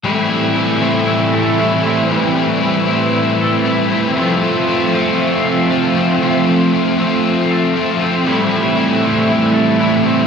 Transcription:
0.04 overdriven electric guitar A2 E3 A3 C4 E4, clean electric guitar G3, analog synth pad G3 C4 A4 E5
0.29 overdriven electric guitar A3 C4 E4
0.54 overdriven electric guitar E3 A3 C4 E4
0.80 overdriven electric guitar A3 C4 E4
1.08 clean electric guitar E4
1.34 clean electric guitar A4
1.58 overdriven electric guitar E3 A3 C4 E4
1.84 overdriven electric guitar A3 C4 E4
2.09 overdriven electric guitar A2 E3 A3 C4 E4, clean electric guitar G3, analog synth pad B4
2.35 overdriven electric guitar A3 C4 E4
2.61 overdriven electric guitar E3 A3 C4 E4
2.87 overdriven electric guitar A3 C4 E4
3.16 clean electric guitar E4
3.41 clean electric guitar A4
3.64 overdriven electric guitar E3 A3 C4 E4
3.90 overdriven electric guitar A3 C4 E4
4.15 overdriven electric guitar F2 C3 F3 A3 C4 F4, analog synth pad F3 A4
4.42 overdriven electric guitar F3 A3 C4 F4
4.67 overdriven electric guitar F3 A3 C4 F4
4.94 overdriven electric guitar F3 A3 C4 F4
5.45 clean electric guitar A4
5.70 overdriven electric guitar F3 A3 C4 F4
5.96 overdriven electric guitar F3 A3 C4 F4
6.22 overdriven electric guitar F2 C3 F3 A3 C4 F4
6.47 overdriven electric guitar F3 A3 C4 F4
6.73 overdriven electric guitar F3 A3 C4 F4
6.99 overdriven electric guitar F3 A3 C4 F4
7.51 clean electric guitar A4
7.76 overdriven electric guitar F3 A3 C4 F4
8.00 overdriven electric guitar F3 A3 C4 F4
8.26 overdriven electric guitar A2 E3 A3 C4 E4, clean electric guitar G3, analog synth pad G3
8.51 overdriven electric guitar A3 C4 E4
8.77 overdriven electric guitar E3 A3 C4 E4
9.02 overdriven electric guitar A3 C4 E4
9.29 clean electric guitar E4
9.54 clean electric guitar A4
9.79 overdriven electric guitar E3 A3 C4 E4
10.04 overdriven electric guitar A3 C4 E4

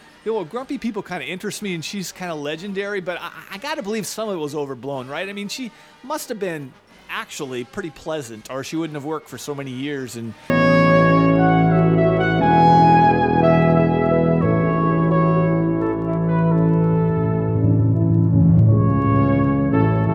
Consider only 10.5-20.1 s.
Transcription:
Already playing: tuba A1, trombone section E3 C#4, french horn section B3, trumpet section C#5
11.05 french horn section C#4
11.39 trumpet section F#5
11.72 french horn section F#4, trumpet section E5
11.97 trumpet section E5
12.19 trumpet section F#5
12.40 tuba E1, trombone section B3, french horn section E4, trumpet section G#5
13.08 french horn section G#4
13.41 french horn section F#4, trumpet section E5
13.75 french horn section G#4, trumpet section E5
14.10 french horn section B4
14.41 tuba A1, timpani A2, trombone section E3 E4, french horn section A4, trumpet section C#5
14.77 french horn section G#4
15.10 french horn section F#4, trumpet section C#5
15.46 french horn section E4
15.81 trumpet section A4
16.06 trumpet section E4
16.28 trumpet section B4
16.52 timpani A2, french horn section C#4, trumpet section A4
16.61 timpani A2
16.68 timpani A2
16.76 timpani A2
16.85 timpani A2
16.92 timpani A2
17.01 timpani A2
17.09 timpani A2
17.16 timpani A2
17.24 timpani A2, french horn section C#4
17.32 timpani A2
17.39 timpani A2
17.47 timpani A2
17.55 timpani A2
17.60 timpani A2, french horn section D4
17.70 timpani A2
17.78 timpani A2
17.86 timpani A2
17.94 timpani A2, french horn section E4
18.01 timpani A2
18.09 timpani A2
18.18 timpani A2
18.25 timpani A2
18.31 timpani A2, french horn section C#4
18.41 timpani A2
18.49 timpani A2
18.57 timpani A2
18.67 tuba C#2, timpani A2, trombone section C#3, french horn section C#4, trumpet section C#5
19.70 tuba A1, trombone section A2, french horn section A3, trumpet section A4
20.06 tuba A1, trombone section A2, french horn section A3, trumpet section A4

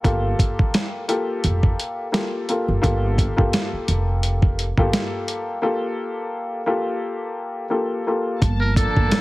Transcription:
0.04 upright bass G1, grand piano A#3 F4 G4 A4, kick, closed hi-hat
0.39 kick, closed hi-hat
0.59 kick
0.74 snare, closed hi-hat
1.08 grand piano A#3 F4 G4 A4, closed hi-hat
1.44 upright bass F1, closed hi-hat
1.63 kick
1.80 closed hi-hat
2.12 grand piano A#3 F4 G4 A4, snare, closed hi-hat
2.49 grand piano A#3 F4 G4 A4, closed hi-hat
2.68 upright bass F#1
2.82 upright bass G1, grand piano A#3 F4 G4 A4, kick, closed hi-hat
3.18 kick, closed hi-hat
3.36 upright bass G1, grand piano A#3 F4 G4 A4, kick
3.53 snare, closed hi-hat
3.73 muted upright bass stroke
3.88 upright bass F1, closed hi-hat
4.23 closed hi-hat
4.42 kick
4.59 closed hi-hat
4.78 upright bass G1, grand piano A#3 F4 G4 A4, kick
4.93 snare, closed hi-hat
5.28 closed hi-hat
5.62 grand piano A#3 F4 G4 A4
6.66 grand piano A#3 F4 G4 A4
7.70 grand piano A#3 F4 G4 A4
8.07 grand piano A#3 F4 G4 A4
8.41 upright bass G1, string section F3 A#3 A5, kick, closed hi-hat
8.60 muted trumpet A#4
8.76 trumpet section A#3 D4, muted trumpet A4, kick, closed hi-hat
8.96 upright bass G1, kick
9.11 snare, closed hi-hat

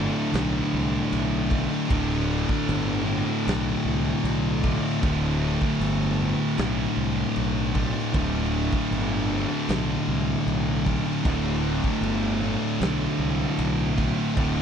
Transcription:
Already playing: distorted electric guitar D2 A2 D3 A3 F4
0.32 fingered electric bass B1, distorted electric guitar D2 A2 D3, snare, crash
0.73 fingered electric bass C2
1.12 fingered electric bass B1, crash
1.50 distorted electric guitar D2 A2 D3 A3 F4, kick
1.90 fingered electric bass D1, distorted electric guitar D2 A2 D3 A3 F4, kick, crash
2.13 snare
2.49 kick
2.69 fingered electric bass G1, crash
3.05 distorted electric guitar D2 A2 D3
3.46 fingered electric bass B1, distorted electric guitar D2 A2 D3, snare, crash
3.84 fingered electric bass C2
4.23 fingered electric bass B1, crash
4.63 distorted electric guitar D2 A2 D3 A3 F4, kick
5.02 fingered electric bass D1, distorted electric guitar D2 A2 D3 A3 F4, kick, crash
5.62 kick
5.79 fingered electric bass G1, crash
6.19 distorted electric guitar D2 A2 D3
6.58 fingered electric bass B1, distorted electric guitar D2 A2 D3, snare, crash
6.96 fingered electric bass C2
7.36 fingered electric bass B1, crash
7.74 distorted electric guitar D2 A2 D3 A3 F4, kick
8.14 fingered electric bass D1, distorted electric guitar D2 A2 D3 A3 F4, kick, crash
8.73 kick
8.91 fingered electric bass G1, crash
9.28 distorted electric guitar D2 A2 D3
9.69 fingered electric bass B1, distorted electric guitar D2 A2, snare, crash
9.73 distorted electric guitar D3
10.07 fingered electric bass C2
10.46 fingered electric bass B1, crash
10.86 distorted electric guitar D2 A2 D3 A3 F4, kick
11.25 fingered electric bass D1, distorted electric guitar D2 A2 D3 A3 F4, kick, crash
11.84 kick
12.00 fingered electric bass G1, crash
12.41 distorted electric guitar D2 A2 D3
12.80 fingered electric bass B1, distorted electric guitar D2 A2 D3, snare, crash
13.18 fingered electric bass C2
13.58 fingered electric bass B1, crash
13.97 distorted electric guitar D2 A2 D3 A3 F4, kick
14.36 fingered electric bass D1, distorted electric guitar D2 A2 D3 A3 F4, kick, crash
14.58 snare

